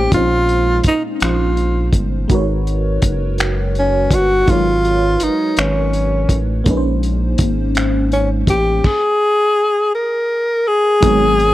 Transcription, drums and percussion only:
0.12 kick medium
0.12 closed hi-hat medium
0.49 closed hi-hat soft
0.84 kick medium
0.84 closed hi-hat medium
1.20 finger snap medium
1.20 closed hi-hat medium
1.57 closed hi-hat soft
1.93 kick medium
1.93 closed hi-hat medium
2.29 kick loud
2.29 closed hi-hat medium
2.67 closed hi-hat soft
3.02 kick medium
3.02 closed hi-hat medium
3.38 finger snap loud
3.38 closed hi-hat medium
3.75 closed hi-hat soft
4.11 kick medium
4.11 closed hi-hat medium
4.47 kick loud
4.47 closed hi-hat medium
4.85 closed hi-hat soft
5.20 closed hi-hat medium
5.57 finger snap loud
5.57 closed hi-hat soft
5.93 closed hi-hat soft
6.29 kick medium
6.29 closed hi-hat medium
6.66 kick medium
6.66 closed hi-hat medium
7.03 closed hi-hat soft
7.38 kick medium
7.38 closed hi-hat medium
7.75 finger snap loud
7.75 closed hi-hat medium
8.12 closed hi-hat soft
8.47 kick medium
8.47 closed hi-hat medium
8.84 kick medium
8.84 crash medium
11.02 kick loud
11.02 closed hi-hat medium
11.40 closed hi-hat soft

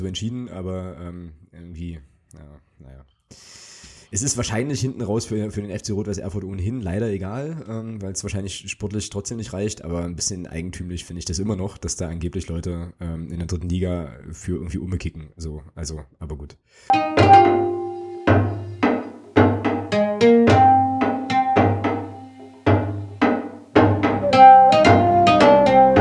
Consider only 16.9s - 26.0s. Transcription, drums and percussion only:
16.91 darbuka ka soft
17.04 darbuka ka soft
17.17 frame drum medium
17.17 darbuka dum medium
17.45 darbuka tek medium
17.45 frame drum medium
17.59 darbuka ka soft
17.73 darbuka ka soft
18.01 darbuka ka soft
18.15 darbuka ka soft
18.27 frame drum medium
18.27 darbuka dum medium
18.55 darbuka ka soft
18.83 darbuka tek medium
18.83 frame drum medium
19.10 darbuka ka soft
19.24 darbuka ka soft
19.36 darbuka dum medium
19.36 frame drum medium
19.65 darbuka tek medium
19.65 frame drum medium
19.79 darbuka ka soft
19.92 darbuka ka soft
20.20 darbuka ka soft
20.34 darbuka ka soft
20.47 darbuka dum medium
20.47 frame drum medium
20.75 darbuka ka soft
21.01 darbuka tek medium
21.01 frame drum medium
21.29 darbuka ka soft
21.43 darbuka ka soft
21.56 darbuka dum medium
21.56 frame drum medium
21.84 darbuka tek medium
21.84 frame drum medium
21.98 darbuka ka soft
22.12 darbuka ka soft
22.40 darbuka ka soft
22.53 darbuka ka soft
22.66 darbuka dum medium
22.66 frame drum medium
22.94 darbuka ka soft
23.08 darbuka ka soft
23.22 darbuka tek medium
23.22 frame drum medium
23.49 darbuka ka soft
23.76 darbuka dum medium
23.76 frame drum medium
24.03 darbuka tek medium
24.03 frame drum medium
24.19 darbuka ka soft
24.59 darbuka ka soft
24.74 darbuka ka soft
24.86 frame drum medium
24.86 darbuka dum medium
25.29 darbuka ka soft
25.41 darbuka tek medium
25.41 frame drum medium
25.83 darbuka ka soft
25.96 darbuka dum medium
25.96 frame drum medium

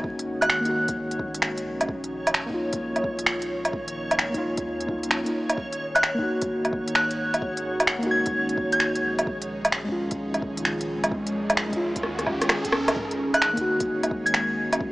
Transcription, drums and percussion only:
0.04 kick loud
0.19 closed hi-hat soft
0.42 closed hi-hat medium
0.42 low woodblock medium
0.50 finger snap loud
0.65 closed hi-hat soft
0.88 kick loud
0.88 closed hi-hat medium
1.11 closed hi-hat soft
1.19 kick loud
1.35 closed hi-hat medium
1.42 finger snap loud
1.58 closed hi-hat soft
1.81 closed hi-hat medium
1.81 low woodblock soft
1.89 kick loud
2.04 closed hi-hat soft
2.27 closed hi-hat medium
2.27 low woodblock medium
2.34 finger snap loud
2.50 kick medium
2.73 kick loud
2.73 closed hi-hat medium
2.96 closed hi-hat soft
2.96 low woodblock soft
3.04 kick loud
3.19 closed hi-hat medium
3.26 finger snap loud
3.42 closed hi-hat soft
3.65 closed hi-hat medium
3.65 low woodblock soft
3.73 kick loud
3.88 closed hi-hat soft
4.11 closed hi-hat medium
4.11 low woodblock medium
4.19 finger snap loud
4.34 kick medium
4.34 closed hi-hat soft
4.57 kick loud
4.57 closed hi-hat medium
4.81 closed hi-hat soft
4.89 kick loud
5.03 closed hi-hat medium
5.11 finger snap loud
5.26 closed hi-hat soft
5.50 closed hi-hat medium
5.50 low woodblock soft
5.58 kick loud
5.73 closed hi-hat soft
5.96 closed hi-hat medium
5.96 low woodblock medium
6.03 finger snap loud
6.19 kick medium
6.42 kick loud
6.42 closed hi-hat medium
6.65 closed hi-hat soft
6.65 low woodblock soft
6.73 kick loud
6.88 closed hi-hat soft
6.95 finger snap loud
7.11 closed hi-hat soft
7.34 closed hi-hat soft
7.34 low woodblock soft
7.42 kick loud
7.57 closed hi-hat soft
7.80 closed hi-hat medium
7.80 low woodblock medium
7.87 finger snap medium
8.03 closed hi-hat soft
8.26 kick medium
8.26 closed hi-hat medium
8.49 closed hi-hat soft
8.58 kick medium
8.72 closed hi-hat soft
8.80 finger snap loud
8.95 closed hi-hat soft
9.19 closed hi-hat soft
9.19 low woodblock soft
9.27 kick loud
9.42 closed hi-hat soft
9.65 closed hi-hat medium
9.65 low woodblock medium
9.72 finger snap loud
9.89 kick medium
10.11 kick medium
10.11 closed hi-hat medium
10.34 closed hi-hat soft
10.34 low woodblock soft
10.42 kick medium
10.57 closed hi-hat medium
10.65 finger snap loud
10.81 closed hi-hat soft
11.04 closed hi-hat medium
11.04 low woodblock medium
11.12 kick loud
11.27 closed hi-hat soft
11.50 closed hi-hat medium
11.50 low woodblock medium
11.57 finger snap loud
11.73 kick medium
11.73 closed hi-hat soft
11.96 kick loud
11.96 closed hi-hat medium
12.03 cross-stick medium
12.19 cross-stick medium
12.19 closed hi-hat soft
12.27 kick loud
12.27 low woodblock soft
12.42 cross-stick medium
12.42 closed hi-hat medium
12.49 finger snap loud
12.49 cross-stick medium
12.65 kick medium
12.65 closed hi-hat soft
12.72 cross-stick loud
12.88 cross-stick medium
12.88 closed hi-hat medium
12.88 low woodblock medium
12.96 kick loud
13.11 closed hi-hat soft
13.34 closed hi-hat medium
13.34 low woodblock medium
13.42 finger snap loud
13.57 kick medium
13.57 closed hi-hat soft
13.80 kick loud
13.80 closed hi-hat medium
14.03 closed hi-hat soft
14.03 low woodblock soft
14.11 kick loud
14.27 closed hi-hat medium
14.34 finger snap loud
14.73 closed hi-hat medium
14.73 low woodblock medium
14.81 kick loud

